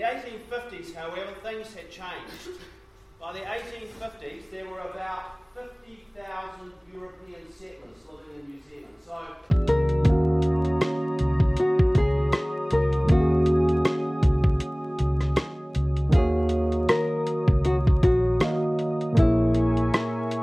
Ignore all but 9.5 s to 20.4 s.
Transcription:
9.50 10.01 E3 medium
9.50 10.02 B3 medium
9.50 10.03 D4 medium
9.50 10.04 F#4 medium
9.50 16.09 F#4 medium
9.50 10.03 G#4 medium
9.50 10.05 G#4 medium
9.50 10.04 D5 medium
9.50 10.04 E6 medium
9.50 kick medium
9.67 10.03 C#2 medium
9.67 11.59 A#4 loud
9.67 closed hi-hat medium
9.89 closed hi-hat soft
10.03 10.78 D#2 loud
10.03 13.03 D#3 medium
10.03 13.05 A#3 medium
10.03 16.09 C#5 medium
10.03 13.07 A#5 medium
10.03 16.09 D#6 medium
10.03 kick loud
10.03 closed hi-hat medium
10.07 13.06 C#4 medium
10.07 13.07 F5 medium
10.11 13.08 F#4 medium
10.42 closed hi-hat medium
10.65 closed hi-hat soft
10.81 cross-stick loud
10.81 closed hi-hat medium
11.19 11.55 C#2 medium
11.19 closed hi-hat medium
11.40 kick medium
11.57 11.97 F#4 medium
11.57 closed hi-hat medium
11.79 kick loud
11.95 12.30 C#2 medium
11.95 12.73 G#4 loud
11.95 kick medium
11.95 closed hi-hat medium
12.33 cross-stick loud
12.33 closed hi-hat medium
12.71 13.07 C#2 medium
12.71 13.11 A#4 medium
12.71 closed hi-hat medium
12.93 closed hi-hat soft
13.05 16.07 D#3 medium
13.05 16.08 A#3 medium
13.05 closed hi-hat medium
13.09 13.82 D#2 loud
13.09 16.09 C#4 medium
13.09 15.34 F#4 medium
13.09 16.10 F5 medium
13.09 16.11 G#5 medium
13.09 kick loud
13.14 13.19 F#4 medium
13.20 16.15 G#4 medium
13.46 closed hi-hat medium
13.69 closed hi-hat soft
13.85 cross-stick loud
13.85 closed hi-hat medium
14.23 14.58 C#2 medium
14.23 kick medium
14.23 closed hi-hat medium
14.44 kick loud
14.60 closed hi-hat medium
14.99 15.35 C#2 medium
14.99 closed hi-hat medium
15.21 cross-stick soft
15.21 closed hi-hat soft
15.36 cross-stick loud
15.36 closed hi-hat medium
15.75 16.10 C#2 medium
15.75 closed hi-hat medium
15.97 closed hi-hat soft
16.10 16.85 D#2 loud
16.10 18.35 D#3 medium
16.10 18.36 A#3 medium
16.10 19.14 C#5 medium
16.10 19.14 A#5 medium
16.10 kick loud
16.10 closed hi-hat medium
16.14 19.14 F#4 medium
16.14 18.38 F#4 medium
16.14 16.86 G#4 medium
16.14 18.37 F5 medium
16.14 19.14 D#6 medium
16.18 18.40 C#5 medium
16.49 closed hi-hat medium
16.72 closed hi-hat soft
16.89 17.65 A#4 loud
16.89 cross-stick loud
16.89 closed hi-hat medium
17.27 closed hi-hat medium
17.48 17.99 C#2 medium
17.48 kick loud
17.65 17.76 F#4 medium
17.65 closed hi-hat medium
17.87 kick medium
18.03 18.38 A#1 medium
18.03 18.75 F#4 medium
18.03 kick medium
18.03 closed hi-hat medium
18.40 19.16 D#3 medium
18.40 19.14 A#3 medium
18.40 19.18 F#4 medium
18.40 19.17 F5 medium
18.40 cross-stick loud
18.40 closed hi-hat medium
18.44 19.19 D#5 medium
18.79 closed hi-hat medium
19.01 closed hi-hat soft
19.12 20.43 A#2 medium
19.12 20.43 A#3 medium
19.17 19.89 A#1 loud
19.17 20.43 E4 medium
19.17 19.90 E4 loud
19.17 20.43 G#4 medium
19.17 20.43 A#4 medium
19.17 20.43 E5 medium
19.17 20.43 G#5 medium
19.17 20.43 C#6 medium
19.17 kick loud
19.17 closed hi-hat medium
19.22 20.43 C#5 medium
19.54 closed hi-hat medium
19.77 closed hi-hat soft
19.94 cross-stick loud
19.94 closed hi-hat medium
20.31 closed hi-hat medium

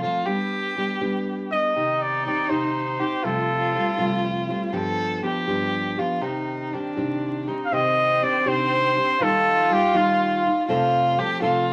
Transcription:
0.02 0.25 F3 medium
0.02 0.26 A3 soft
0.02 0.26 C4 soft
0.02 0.28 F4 medium
0.02 0.26 A4 medium
0.25 0.76 G3 medium
0.25 0.77 B3 medium
0.25 0.77 D4 medium
0.25 1.51 G4 medium
0.25 0.78 G4 medium
0.77 1.01 G3 medium
0.77 1.00 B3 medium
0.77 1.00 D4 medium
0.77 1.00 G4 medium
1.01 1.75 G3 medium
1.01 1.52 B3 medium
1.01 1.51 D4 medium
1.01 1.51 G4 medium
1.51 1.76 B3 soft
1.51 1.76 D4 soft
1.51 1.75 G4 soft
1.51 2.04 D#5 medium
1.75 2.26 C3 medium
1.75 2.25 D#3 medium
1.75 2.26 C4 medium
1.75 3.01 D#4 medium
1.75 2.26 D#4 medium
1.75 2.27 G4 medium
2.02 2.25 D5 medium
2.26 2.49 D#3 medium
2.26 2.49 C4 medium
2.26 2.48 D#4 soft
2.26 2.48 G4 medium
2.26 2.51 D5 medium
2.49 3.01 C3 medium
2.49 3.01 D#3 soft
2.49 3.00 C4 soft
2.49 2.99 D#4 medium
2.49 2.99 G4 medium
2.49 3.26 C5 medium
3.00 3.24 C4 soft
3.00 3.25 D#4 soft
3.00 3.24 G4 soft
3.00 3.25 G4 medium
3.23 3.75 F2 medium
3.23 3.75 C3 medium
3.23 3.74 G3 medium
3.23 3.74 A3 medium
3.23 3.74 C4 medium
3.23 4.74 F4 medium
3.23 3.76 F4 medium
3.23 4.25 A4 medium
3.75 3.97 G3 medium
3.75 3.97 A3 medium
3.75 3.97 C4 medium
3.75 3.97 F4 medium
3.98 4.49 F2 medium
3.98 4.49 C3 medium
3.98 4.50 G3 medium
3.98 4.48 A3 medium
3.98 4.48 C4 medium
3.98 4.47 F4 medium
4.49 4.73 G3 soft
4.49 4.73 A3 soft
4.49 4.73 C4 medium
4.49 4.73 F4 medium
4.73 5.24 G2 medium
4.73 5.48 D3 medium
4.73 5.21 F3 medium
4.73 5.21 B3 medium
4.73 5.23 D4 medium
4.73 5.24 G4 loud
4.73 5.23 A4 medium
5.22 5.47 F3 medium
5.22 5.47 B3 medium
5.22 5.46 D4 medium
5.22 5.46 G4 medium
5.22 6.00 G4 medium
5.48 5.99 G2 medium
5.48 6.21 D3 medium
5.48 5.97 F3 medium
5.48 5.97 B3 medium
5.48 5.98 D4 medium
5.48 5.97 G4 medium
5.98 6.21 F3 soft
5.98 6.22 B3 soft
5.98 6.22 D4 soft
5.98 6.23 F4 medium
5.98 6.21 G4 medium
6.21 6.72 C3 medium
6.21 6.73 D#3 medium
6.21 6.74 C4 medium
6.21 6.75 D#4 medium
6.21 6.74 G4 medium
6.73 6.96 D#3 medium
6.73 6.97 C4 medium
6.73 7.50 D4 medium
6.73 6.96 D4 medium
6.73 6.96 G4 medium
6.97 7.48 C3 medium
6.97 7.51 D#3 medium
6.97 7.48 C4 medium
6.97 7.47 D4 medium
6.97 7.47 G4 medium
7.48 7.71 C4 soft
7.48 7.72 D4 soft
7.48 7.72 D#4 medium
7.48 7.72 G4 medium
7.65 7.75 F5 medium
7.72 8.23 C3 medium
7.72 8.21 D#3 medium
7.72 8.21 C4 medium
7.72 9.18 C4 medium
7.72 8.23 G4 medium
7.72 8.25 D#5 loud
8.21 8.45 D#3 medium
8.21 8.45 C4 medium
8.21 8.45 D4 medium
8.21 8.45 G4 medium
8.21 8.49 D5 medium
8.46 8.98 C3 medium
8.46 8.97 D#3 medium
8.46 8.97 C4 medium
8.46 8.96 D4 medium
8.46 8.95 G4 medium
8.46 9.24 C5 loud
8.96 9.20 C4 soft
8.96 9.20 D4 soft
8.96 9.20 G4 soft
9.20 9.71 D#3 medium
9.20 9.68 G3 medium
9.20 9.70 A#3 medium
9.20 9.70 D#4 medium
9.20 9.71 F4 medium
9.20 10.66 F4 loud
9.20 9.74 A4 loud
9.69 9.93 G3 medium
9.69 9.93 A#3 medium
9.69 9.93 D#4 medium
9.69 9.92 F4 medium
9.69 9.98 G4 medium
9.94 10.45 D#3 medium
9.94 10.45 G3 medium
9.94 10.45 A#3 medium
9.94 10.45 D#4 medium
9.94 10.44 F4 medium
9.94 10.52 F4 medium
10.45 10.69 A#3 soft
10.45 10.69 D#4 soft
10.45 10.69 F4 medium
10.69 11.19 F2 medium
10.69 11.19 C3 medium
10.69 11.17 F3 loud
10.69 11.18 A3 medium
10.69 11.18 C4 loud
10.69 11.20 F4 loud
10.69 11.19 A4 loud
11.18 11.42 F3 medium
11.18 11.41 A3 medium
11.18 11.41 C4 medium
11.18 11.42 G4 loud
11.18 11.41 A4 medium
11.42 11.73 F2 medium
11.42 11.73 C3 medium
11.42 11.73 F3 medium
11.42 11.73 A3 medium
11.42 11.73 C4 medium
11.42 11.73 F4 loud
11.42 11.73 A4 loud

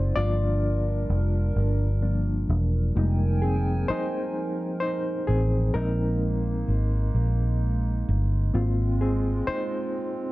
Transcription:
0.00 0.12 F#1 medium
0.00 0.11 G#3 medium
0.00 0.13 C4 medium
0.00 0.17 D#4 medium
0.00 2.90 F4 medium
0.00 0.19 C5 medium
0.00 0.16 D5 medium
0.15 1.05 G1 loud
0.15 0.77 F3 medium
0.15 2.91 G3 medium
0.15 0.78 A#3 soft
0.15 2.92 D4 medium
0.15 0.78 D4 medium
0.15 1.17 F4 medium
0.15 2.91 A#4 loud
0.15 1.16 D5 loud
1.10 1.51 F1 medium
1.56 2.44 G1 medium
2.02 2.44 F3 soft
2.02 2.44 A#3 soft
2.02 2.44 D4 soft
2.49 2.91 E1 medium
2.94 3.84 F1 loud
2.94 5.71 F3 medium
2.94 3.57 G3 medium
2.94 3.57 G#3 soft
2.94 3.57 A#3 soft
2.94 5.71 D#4 medium
2.94 3.58 D#4 medium
2.94 5.71 A#4 medium
2.94 5.71 G5 medium
2.94 5.70 G#5 medium
3.42 3.86 C4 medium
3.42 3.85 G#4 medium
3.88 4.78 D#4 medium
3.88 4.77 C5 loud
3.88 muted fingered electric bass stroke soft
4.80 5.25 D#4 medium
4.80 5.23 C5 loud
5.27 5.70 A1 medium
5.27 5.71 C4 medium
5.27 5.70 G#4 medium
5.73 6.63 A#1 loud
5.73 8.49 G#3 medium
5.73 6.36 G#3 medium
5.73 8.50 A#3 medium
5.73 6.36 C4 medium
5.73 8.50 D#4 medium
5.73 8.03 D#4 medium
5.73 8.02 A#4 medium
6.68 7.10 G#1 medium
7.15 8.03 A#1 medium
8.09 8.50 G1 medium
8.52 9.43 G#1 loud
8.52 10.32 G#3 medium
8.52 10.32 A#3 medium
8.52 10.32 C4 medium
8.52 9.01 C4 medium
8.52 10.32 F4 medium
9.01 9.22 C4 medium
9.01 9.21 G#4 medium
9.47 10.32 D#4 medium
9.47 10.32 C5 loud
9.47 muted fingered electric bass stroke soft

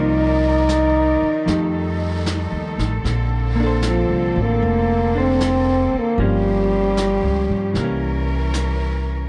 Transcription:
0.00 1.18 C2 medium
0.00 3.00 D#3 medium
0.00 1.44 F3 soft
0.00 1.48 A#3 soft
0.00 1.48 D#4 soft
0.00 2.24 D#4 medium
0.00 3.00 D#4 medium
0.00 1.46 A#4 medium
0.00 1.46 D5 medium
0.69 snare soft
0.69 hi-hat pedal medium
1.22 muted upright bass stroke soft
1.46 2.48 F2 medium
1.46 3.03 F3 soft
1.46 3.03 G3 medium
1.46 3.04 A3 soft
1.46 3.05 D#4 soft
1.46 6.14 A4 medium
1.46 brush sweep soft
1.46 snare soft
1.51 3.06 G4 soft
2.26 snare soft
2.26 hi-hat pedal soft
2.52 2.76 D#2 soft
2.78 3.02 A1 medium
2.78 snare soft
3.03 4.05 A#1 medium
3.03 6.15 D3 medium
3.03 7.71 A#3 medium
3.03 6.15 C4 medium
3.03 brush sweep soft
3.03 snare soft
3.56 6.17 A#3 soft
3.60 5.14 D4 soft
3.60 5.15 A4 soft
3.67 5.16 C5 soft
3.82 snare soft
3.82 hi-hat pedal soft
3.88 4.43 F3 medium
4.10 4.34 C2 soft
4.36 4.60 A1 medium
4.42 5.21 A#3 medium
4.62 5.90 F1 medium
4.62 brush sweep soft
5.15 6.18 D4 soft
5.15 6.19 A4 soft
5.15 6.20 C5 soft
5.20 6.00 C4 medium
5.40 snare soft
5.40 hi-hat pedal soft
5.94 muted upright bass stroke soft
5.99 6.21 A#3 medium
6.18 7.19 G1 medium
6.18 7.73 F3 soft
6.18 7.75 F3 medium
6.18 7.76 A#3 soft
6.18 7.76 C#4 soft
6.18 7.75 C#4 medium
6.18 7.75 G4 medium
6.18 brush sweep soft
6.23 8.52 G3 medium
6.97 snare soft
6.97 hi-hat pedal soft
7.23 7.47 C#2 soft
7.49 7.73 G2 medium
7.73 9.28 C2 medium
7.73 9.28 E3 soft
7.73 9.28 E3 medium
7.73 9.28 C#4 medium
7.73 brush sweep soft
7.73 snare soft
7.78 9.28 A#3 soft
7.78 9.28 A#4 medium
7.84 9.28 C#4 soft
8.54 snare soft
8.54 hi-hat pedal medium

